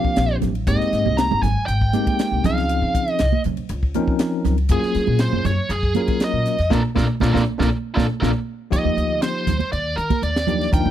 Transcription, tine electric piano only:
0.00 0.51 F3 medium
0.00 0.51 A#3 medium
0.00 0.52 C4 medium
0.00 0.52 D4 medium
0.00 0.52 G4 medium
0.67 1.47 G#3 medium
0.67 1.47 A#3 medium
0.67 1.47 C4 medium
0.67 1.47 D#4 medium
0.67 1.47 G4 medium
1.93 2.44 G#3 medium
1.93 2.44 A#3 medium
1.93 2.43 C4 medium
1.93 2.43 D#4 medium
1.93 2.44 G4 medium
2.44 3.25 F3 medium
2.44 3.24 C4 medium
2.44 3.25 C#4 medium
2.44 3.25 D#4 medium
2.44 3.25 G#4 medium
3.95 4.55 F3 medium
3.95 4.55 C4 medium
3.95 4.55 C#4 medium
3.95 4.55 D#4 medium
3.95 4.55 A#4 medium
4.70 5.50 F#3 medium
4.70 5.50 A#3 medium
4.70 5.50 C#4 medium
4.70 5.50 F4 medium
4.70 5.50 G#4 medium
5.96 6.56 F#3 medium
5.96 6.56 A#3 medium
5.96 6.56 C#4 medium
5.96 6.56 F4 medium
5.96 6.56 A#4 medium
6.70 6.79 A#3 loud
6.70 6.79 D4 loud
6.70 6.79 F4 loud
6.95 7.04 A#3 medium
6.95 7.04 D4 medium
6.95 7.04 F4 medium
7.21 7.29 A#3 medium
7.21 7.30 D4 medium
7.21 7.30 F4 medium
7.34 7.42 A#3 loud
7.34 7.42 D4 medium
7.34 7.42 F4 loud
7.58 7.67 A#3 medium
7.58 7.67 D4 medium
7.58 7.67 F4 medium
7.96 8.04 A#3 medium
7.96 8.05 D4 loud
7.96 8.05 F4 loud
8.22 8.30 A#3 medium
8.22 8.30 D4 medium
8.22 8.30 F4 medium
8.71 9.51 F3 medium
8.71 9.51 A#3 medium
8.71 9.51 D#4 medium
8.71 9.51 F4 medium
8.71 9.51 G4 medium
10.47 10.67 F3 medium
10.47 10.68 A#3 medium
10.47 10.68 D4 medium
10.47 10.68 D#4 medium
10.47 10.68 G4 medium
10.72 10.91 F3 medium
10.72 10.91 A#3 medium
10.72 10.91 D4 medium
10.72 10.91 D#4 medium
10.72 10.91 A#4 medium

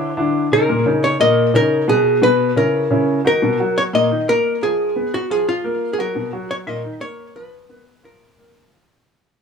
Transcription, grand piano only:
0.00 0.11 D3 medium
0.00 0.11 D4 medium
0.00 0.11 E4 medium
0.17 0.45 D3 medium
0.17 0.45 D4 medium
0.17 0.45 E4 medium
0.52 0.66 C#3 medium
0.52 0.66 C#4 medium
0.52 0.66 D#4 medium
0.69 0.83 A#2 medium
0.69 0.83 A#3 medium
0.69 0.83 A#4 medium
0.86 1.14 C#3 medium
0.86 1.14 C#4 medium
0.86 1.14 D#4 medium
1.20 1.48 A#2 medium
1.20 1.48 A#3 medium
1.20 1.48 A#4 medium
1.54 1.82 C#3 medium
1.54 1.82 C#4 medium
1.54 1.82 D#4 medium
1.88 2.16 B2 medium
1.88 2.16 B3 medium
1.88 2.16 B4 medium
2.22 2.50 B2 medium
2.22 2.50 B3 medium
2.22 2.50 B4 medium
2.56 2.84 C#3 medium
2.56 2.84 C#4 medium
2.56 2.85 E4 medium
2.90 3.19 C#3 medium
2.90 3.19 C#4 medium
2.90 3.19 E4 medium
3.25 3.39 D#3 medium
3.25 3.39 D#4 medium
3.25 3.39 F#4 medium
3.42 3.56 B2 medium
3.42 3.56 B3 medium
3.60 3.87 F#3 medium
3.60 3.88 F#4 medium
3.93 4.07 A#2 medium
3.93 4.07 A#3 medium
4.11 4.25 D#3 medium
4.11 4.25 D#4 medium
4.28 4.56 A#3 medium
4.28 4.56 A#4 medium
4.62 4.90 F3 medium
4.62 4.90 F4 medium
4.96 5.24 B3 medium
4.96 5.24 B4 medium
5.30 5.58 F3 medium
5.30 5.58 F4 medium
5.64 5.92 A#3 medium
5.64 5.92 A#4 medium
5.98 6.12 F#3 medium
5.98 6.12 F#4 medium
6.15 6.29 B2 medium
6.15 6.29 B3 medium
6.33 6.61 F#3 medium
6.33 6.61 F#4 medium
6.67 6.81 A#2 medium
6.67 6.81 A#3 medium
6.84 6.98 D#3 medium
6.84 6.98 D#4 medium
7.00 7.28 A#3 medium
7.00 7.29 A#4 medium
7.36 7.63 F3 medium
7.36 7.63 F4 medium
7.69 7.97 B3 medium
7.69 7.97 B4 medium
8.03 8.31 F3 medium
8.03 8.31 F4 medium
8.38 8.66 A#3 medium
8.38 8.66 A#4 medium
8.72 8.86 F3 medium
8.72 8.86 F4 medium

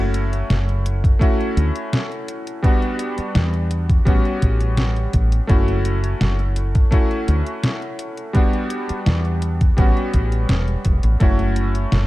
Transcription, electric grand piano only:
0.00 1.14 A3 medium
0.00 1.14 C#4 medium
0.00 1.15 E4 medium
0.00 1.15 F#4 medium
1.19 2.56 A3 medium
1.19 2.57 C#4 medium
1.19 2.57 E4 medium
1.19 2.58 F#4 medium
2.62 3.99 G3 medium
2.62 4.00 B3 medium
2.62 4.00 D4 medium
2.62 4.01 F#4 medium
4.05 5.42 G3 medium
4.05 5.43 B3 medium
4.05 5.43 C#4 medium
4.05 5.44 F#4 medium
5.47 6.85 A3 medium
5.47 6.85 C#4 medium
5.47 6.86 E4 medium
5.47 6.86 F#4 medium
6.91 8.28 A3 medium
6.91 8.28 C#4 medium
6.91 8.29 E4 medium
6.91 8.29 F#4 medium
8.33 9.70 G3 medium
8.33 9.71 B3 medium
8.33 9.71 D4 medium
8.33 9.72 F#4 medium
9.77 11.14 G3 medium
9.77 11.14 B3 medium
9.77 11.14 C#4 medium
9.77 11.15 F#4 medium
11.20 12.07 A3 medium
11.20 12.07 C#4 medium
11.20 12.07 E4 medium
11.20 12.07 F#4 medium

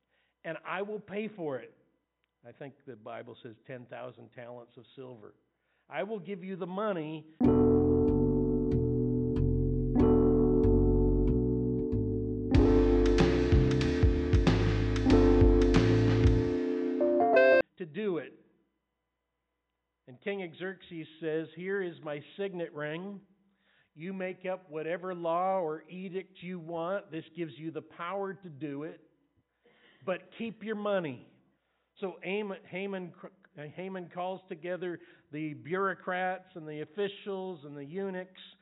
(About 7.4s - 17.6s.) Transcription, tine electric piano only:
7.40 9.94 B3 medium
7.40 9.95 D4 medium
7.46 9.96 F#4 medium
7.46 9.97 A4 medium
9.96 12.49 B3 medium
9.96 12.50 D4 medium
10.00 12.51 F#4 medium
10.00 12.53 A4 medium
12.51 15.04 C4 medium
12.51 15.06 D4 medium
12.56 15.07 F4 medium
12.56 12.65 G#4 medium
12.65 15.11 A4 medium
15.06 17.59 C4 medium
15.06 17.61 D4 medium
15.11 16.98 F4 medium
15.11 16.99 A4 medium
17.01 17.20 F4 soft
17.01 17.19 D5 soft
17.20 17.33 A4 medium
17.20 17.33 F5 medium
17.33 17.52 G4 soft
17.33 17.52 E5 medium
17.52 17.61 F4 soft
17.52 17.61 D5 medium

